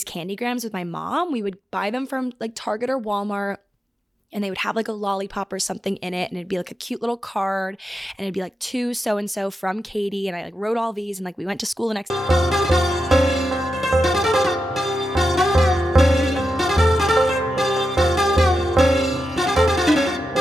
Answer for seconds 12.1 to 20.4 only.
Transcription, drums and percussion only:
12.29 tabla na, tabla ge
12.50 tabla te
12.69 tabla tin, tabla ge
13.11 tabla na, tabla ge
13.51 tabla na
13.92 tabla na, tabla ge
14.34 tabla na
14.75 tabla tin
15.15 tabla na, tabla ge
15.35 tabla te
15.55 tabla na, tabla ge
15.75 tabla ge
15.95 tabla na, tabla ge
16.36 tabla na
16.77 tabla na, tabla ge
17.17 tabla na
17.37 tabla na
17.57 tabla tin
17.77 tabla na
17.97 tabla na, tabla ge
18.37 tabla tin, tabla ge
18.77 tabla na, tabla ge
19.16 tabla te
19.26 tabla te
19.36 tabla ke
19.46 tabla te
19.57 tabla na, tabla ge
19.95 tabla te
20.15 tabla te
20.35 tabla tin

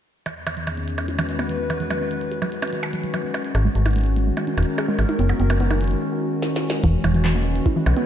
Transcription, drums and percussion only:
0.26 closed hi-hat, percussion blips
0.47 closed hi-hat, percussion blips
0.57 closed hi-hat
0.67 closed hi-hat, percussion blips
0.77 closed hi-hat
0.88 closed hi-hat
0.98 closed hi-hat, percussion blips
1.08 closed hi-hat
1.19 closed hi-hat, percussion blips
1.29 closed hi-hat
1.39 percussion blips
1.49 closed hi-hat
1.70 closed hi-hat, percussion blips
1.80 closed hi-hat
1.90 closed hi-hat, percussion blips
2.11 closed hi-hat
2.21 closed hi-hat
2.32 closed hi-hat
2.42 percussion blips
2.52 closed hi-hat
2.62 percussion blips
2.68 closed hi-hat
2.73 closed hi-hat
2.83 closed hi-hat, percussion blips
2.93 closed hi-hat
3.04 closed hi-hat
3.14 closed hi-hat, percussion blips
3.34 closed hi-hat, percussion blips
3.45 closed hi-hat
3.55 closed hi-hat, percussion blips
3.75 closed hi-hat
3.86 closed hi-hat, percussion blips
3.88 closed hi-hat
3.91 closed hi-hat
3.93 closed hi-hat
3.96 closed hi-hat
3.99 closed hi-hat
4.01 closed hi-hat
4.04 closed hi-hat
4.06 closed hi-hat
4.16 closed hi-hat
4.37 closed hi-hat, percussion blips
4.47 closed hi-hat
4.58 percussion blips
4.63 closed hi-hat
4.78 closed hi-hat, percussion blips
4.99 closed hi-hat, percussion blips
5.09 closed hi-hat
5.19 closed hi-hat
5.29 percussion blips
5.40 closed hi-hat
5.50 closed hi-hat, percussion blips
5.60 closed hi-hat
5.71 closed hi-hat, percussion blips
5.81 closed hi-hat
5.84 closed hi-hat
5.88 closed hi-hat
5.91 closed hi-hat
6.42 snare
6.56 snare
6.70 snare
6.84 kick, closed hi-hat
7.04 percussion blips
7.14 closed hi-hat
7.25 clap, closed hi-hat
7.56 closed hi-hat
7.66 kick, closed hi-hat
7.86 percussion blips
7.97 closed hi-hat

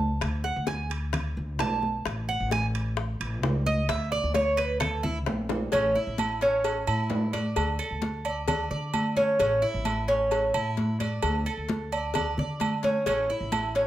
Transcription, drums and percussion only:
0.21 high bongo, high conga, high timbale
0.44 high bongo, high conga
0.67 high bongo, high conga, high timbale
0.90 high bongo, high conga, high timbale
1.13 high bongo, high conga, low conga, high timbale
1.36 high conga
1.59 high bongo, low bongo, high conga, high timbale, low timbale
1.83 high bongo, high conga
2.06 high bongo, high conga, high timbale
2.28 high conga
2.51 high bongo, high conga, high timbale
2.75 high conga, high timbale
2.97 high bongo, high conga
3.21 high conga, high timbale
3.43 high bongo, low bongo, high conga, low timbale
3.66 high conga
3.89 high bongo, high conga, high timbale
4.11 high bongo, high conga
4.34 high bongo, high conga, high timbale
4.58 high bongo, high conga, high timbale
4.81 high bongo, high conga, low conga, high timbale
5.04 high conga, low conga
5.26 high bongo, low bongo, high conga, high timbale
5.49 high bongo, high conga, low timbale
5.72 cowbell, high conga, low agogo
5.96 high conga
6.18 cowbell, high conga, low agogo
6.41 cowbell, high conga
6.64 cowbell, high conga, low agogo
6.87 high conga, low agogo
7.10 cowbell, high conga, low timbale
7.33 cowbell, high conga, low agogo
7.56 cowbell, low agogo
7.79 high conga, low agogo
8.02 cowbell, high conga
8.25 high conga, low agogo
8.48 cowbell, high conga, low conga, low agogo
8.71 high conga
8.94 cowbell, high conga, low agogo
9.16 cowbell, high conga
9.39 cowbell, high conga, low agogo
9.62 high conga
9.85 cowbell, high conga, low agogo
10.08 cowbell, high conga
10.31 cowbell, high conga, low agogo
10.54 high conga, low agogo
10.77 cowbell, high conga
11.00 cowbell, high conga, low agogo
11.22 cowbell, low agogo
11.46 high conga, low agogo
11.69 cowbell, high conga
11.92 high conga, low agogo
12.14 cowbell, high conga, low conga, low agogo
12.38 high conga, low conga
12.60 cowbell, high conga, low agogo
12.83 cowbell, high conga
13.06 cowbell, high conga, low agogo
13.29 high conga
13.52 cowbell, high conga, low agogo
13.75 cowbell, high conga

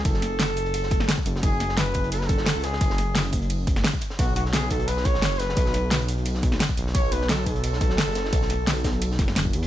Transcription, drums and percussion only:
0.05 kick, closed hi-hat, ride
0.14 snare
0.22 snare, closed hi-hat, ride
0.39 snare, closed hi-hat, ride
0.48 closed hi-hat
0.57 closed hi-hat, open hi-hat, ride
0.66 closed hi-hat
0.74 closed hi-hat, ride
0.83 snare
0.91 kick, closed hi-hat, ride
1.00 snare
1.09 snare, closed hi-hat, ride
1.17 kick, closed hi-hat
1.26 closed hi-hat, ride
1.36 snare
1.43 kick, closed hi-hat, ride
1.60 snare, closed hi-hat, ride
1.69 snare
1.77 snare, closed hi-hat, ride
1.94 kick, closed hi-hat, ride
2.04 closed hi-hat
2.12 closed hi-hat, ride
2.21 snare
2.29 kick, closed hi-hat, ride
2.38 snare
2.46 snare, closed hi-hat, open hi-hat, ride
2.64 snare, closed hi-hat, ride
2.73 snare
2.81 kick, closed hi-hat, ride
2.90 snare
2.98 snare, closed hi-hat, ride
3.15 snare, closed hi-hat, ride
3.25 closed hi-hat
3.33 kick, closed hi-hat, open hi-hat, ride
3.42 closed hi-hat
3.50 closed hi-hat, ride
3.67 kick, closed hi-hat, ride
3.76 snare
3.84 snare, closed hi-hat, ride
3.93 kick, closed hi-hat
4.01 closed hi-hat, ride
4.10 snare
4.19 kick, closed hi-hat, ride
4.36 snare, closed hi-hat, ride
4.46 snare
4.53 snare, closed hi-hat, ride
4.70 kick, closed hi-hat, ride
4.80 closed hi-hat
4.88 closed hi-hat, ride
4.97 snare
5.05 kick, closed hi-hat, ride
5.14 snare
5.22 snare, closed hi-hat, open hi-hat, ride
5.40 snare, closed hi-hat, ride
5.49 snare
5.57 kick, closed hi-hat, ride
5.66 snare
5.74 snare, closed hi-hat, ride
5.91 snare, closed hi-hat, ride
6.01 closed hi-hat
6.08 closed hi-hat, open hi-hat, ride
6.18 closed hi-hat
6.25 closed hi-hat, ride
6.35 snare
6.43 kick, closed hi-hat, ride
6.52 snare
6.60 snare, closed hi-hat, ride
6.69 kick, closed hi-hat
6.77 closed hi-hat, ride
6.87 snare
6.95 kick, closed hi-hat, ride
7.12 snare, closed hi-hat, ride
7.21 snare
7.29 snare, closed hi-hat, ride
7.46 kick, closed hi-hat, ride
7.56 closed hi-hat
7.63 closed hi-hat, ride
7.73 snare
7.81 kick, closed hi-hat, ride
7.90 snare
7.98 snare, closed hi-hat, open hi-hat, ride
8.15 snare, closed hi-hat, ride
8.25 snare
8.33 kick, closed hi-hat, ride
8.42 snare
8.50 snare, closed hi-hat, ride
8.67 snare, closed hi-hat, ride
8.77 closed hi-hat
8.84 kick, snare, closed hi-hat, open hi-hat, ride
8.93 closed hi-hat
9.02 closed hi-hat, ride
9.12 snare
9.19 kick, snare, closed hi-hat, ride
9.28 snare
9.36 snare, closed hi-hat, ride
9.45 kick
9.53 closed hi-hat, ride
9.63 closed hi-hat

